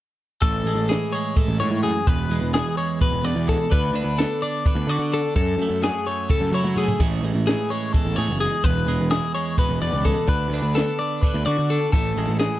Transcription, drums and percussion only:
0.42 kick loud
0.42 closed hi-hat medium
0.66 closed hi-hat medium
0.90 snare medium
0.90 closed hi-hat medium
1.13 closed hi-hat medium
1.37 kick loud
1.37 closed hi-hat medium
1.61 snare soft
1.61 closed hi-hat medium
1.84 closed hi-hat medium
2.07 kick loud
2.07 closed hi-hat medium
2.31 snare soft
2.31 closed hi-hat medium
2.54 snare loud
2.54 closed hi-hat medium
2.77 closed hi-hat medium
3.01 kick loud
3.01 closed hi-hat medium
3.26 snare soft
3.26 closed hi-hat medium
3.49 kick medium
3.49 snare soft
3.49 closed hi-hat medium
3.72 kick loud
3.72 closed hi-hat medium
3.96 closed hi-hat medium
4.19 snare medium
4.19 closed hi-hat medium
4.43 closed hi-hat medium
4.66 kick loud
4.66 closed hi-hat medium
4.89 closed hi-hat medium
5.12 closed hi-hat medium
5.36 kick loud
5.36 closed hi-hat medium
5.59 closed hi-hat medium
5.83 snare medium
5.83 closed hi-hat medium
6.06 closed hi-hat medium
6.29 kick loud
6.29 closed hi-hat medium
6.52 closed hi-hat medium
6.65 high tom medium
6.76 mid tom medium
6.88 floor tom medium
7.00 kick loud
7.00 closed hi-hat medium
7.24 closed hi-hat medium
7.48 snare medium
7.48 closed hi-hat medium
7.71 closed hi-hat medium
7.94 kick loud
7.94 closed hi-hat medium
8.18 closed hi-hat medium
8.41 closed hi-hat medium
8.64 kick medium
8.64 closed hi-hat medium
8.88 closed hi-hat medium
9.11 snare loud
9.11 closed hi-hat medium
9.35 closed hi-hat medium
9.58 kick loud
9.58 closed hi-hat medium
9.82 closed hi-hat medium
10.05 kick medium
10.05 closed hi-hat medium
10.27 kick loud
10.27 closed hi-hat medium
10.52 closed hi-hat medium
10.76 snare medium
10.76 closed hi-hat medium
10.99 closed hi-hat medium
11.23 kick loud
11.23 closed hi-hat medium
11.47 snare soft
11.47 closed hi-hat medium
11.70 closed hi-hat medium
11.93 kick loud
11.93 closed hi-hat medium
12.16 closed hi-hat medium
12.40 snare loud
12.40 closed hi-hat medium

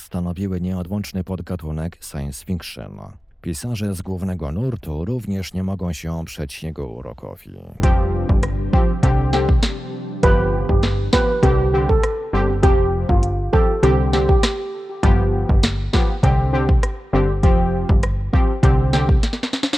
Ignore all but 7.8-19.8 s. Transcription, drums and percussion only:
7.83 kick loud
7.83 closed hi-hat medium
8.29 kick loud
8.43 cross-stick medium
8.43 closed hi-hat medium
8.73 kick loud
9.03 kick medium
9.03 closed hi-hat medium
9.33 snare medium
9.49 kick loud
9.63 snare loud
9.63 closed hi-hat medium
10.23 kick loud
10.23 closed hi-hat medium
10.69 kick medium
10.83 snare loud
10.83 closed hi-hat medium
11.13 kick loud
11.13 snare loud
11.43 kick medium
11.43 closed hi-hat medium
11.89 kick loud
12.03 cross-stick medium
12.03 closed hi-hat medium
12.63 kick loud
12.63 closed hi-hat medium
13.09 kick medium
13.23 closed hi-hat medium
13.53 kick loud
13.83 closed hi-hat medium
14.13 snare medium
14.29 kick medium
14.43 cross-stick medium
14.43 snare loud
14.43 closed hi-hat medium
15.03 kick loud
15.03 closed hi-hat medium
15.49 kick loud
15.63 snare loud
15.63 closed hi-hat medium
15.93 kick loud
15.93 snare loud
16.23 kick medium
16.23 closed hi-hat medium
16.69 kick loud
16.83 cross-stick medium
16.83 closed hi-hat medium
17.43 kick loud
17.43 closed hi-hat medium
17.89 kick loud
18.03 cross-stick medium
18.03 closed hi-hat medium
18.33 kick loud
18.63 kick loud
18.63 closed hi-hat medium
18.93 snare medium
19.09 kick loud
19.23 snare medium
19.23 closed hi-hat medium
19.33 snare medium
19.43 snare medium
19.53 snare medium
19.63 snare loud
19.73 snare loud

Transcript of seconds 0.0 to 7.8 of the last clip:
stanowiły nieodłączny podgatunek science fiction. Pisarze z głównego nurtu również nie mogą się oprzeć jego urokowi.